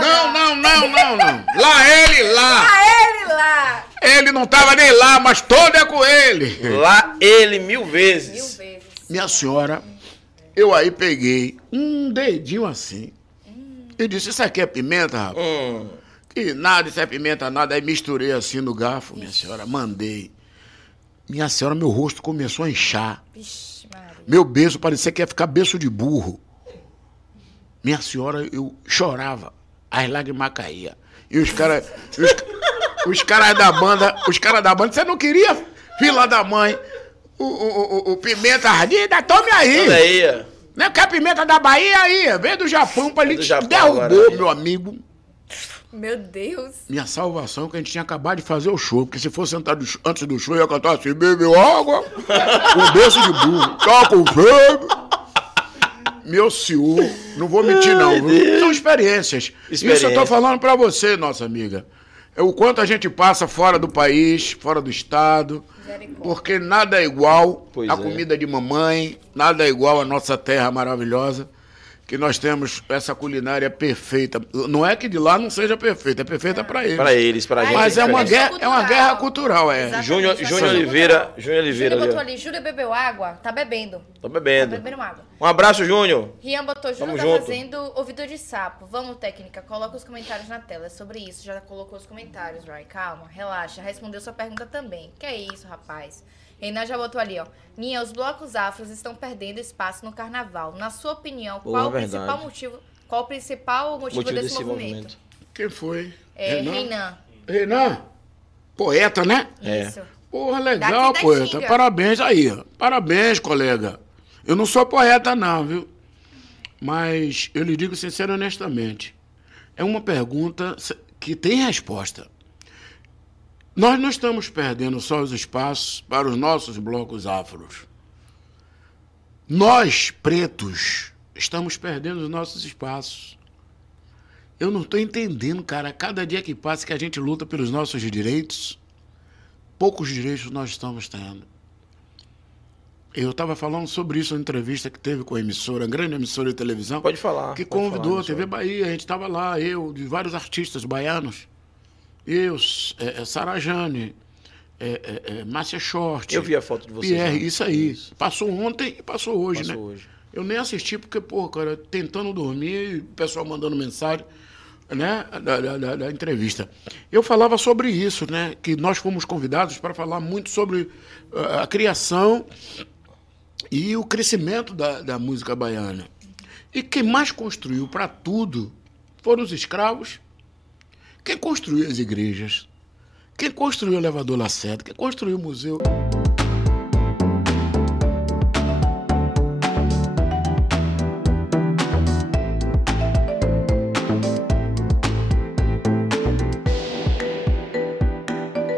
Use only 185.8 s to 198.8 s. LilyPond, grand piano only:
\new Staff \with { instrumentName = "Grand piano" } { \time 4/4 \key e \minor \tempo 4 = 111 <g c' e' a'>16 r16 <g c' e' a'>16 r16 <g c' e' a'>16 r16 <g c' e' a'>16 r16 <g c' e' a'>16 r16 <g c' e' a'>16 r16 <g c' e' a'>16 r16 <g c' e' a'>16 r16 | <fis c' d' a'>16 r16 <fis c' d' a'>16 r16 <fis c' d' a'>16 r16 <fis c' d' a'>16 r16 <fis c' d' a'>16 r16 <fis c' d' a'>16 r16 <fis c' d' a'>16 r16 <fis c' d' a'>16 r16 | <e b d' g'>16 r16 <e b d' g'>16 r16 <e b d' e'>16 r16 <e b d' g'>16 r16 <e b d' g'>16 r16 <e b d' g'>16 r16 <e b d' fis'>16 r16 <e b d' fis'>16 r16 | <e a c' g'>16 r16 <e a c' g'>16 r16 <e a c' g'>16 r16 <e a c' g'>16 r16 <e a c' d'>16 r16 <e a c' g'>16 r16 <e a c' g'>16 r16 <e a c' g'>16 r16 |
<e a c' g'>16 r16 <e a c' fis'>16 r16 <e a c' g'>16 r16 <e a c' g'>16 r16 <e a c' g'>16 r16 <e a c' g'>16 r16 <e a c' d'>16 r16 <e a c' g'>16 r16 | <e b d' g'>16 r16 <e b d' g'>16 r16 <e b d' g'>16 r16 <e b d' g'>16 r16 <e b d' g'>16 r16 <e b d' g'>16 r16 <e b d' g'>16 r16 <e b d' g'>16 r16 | }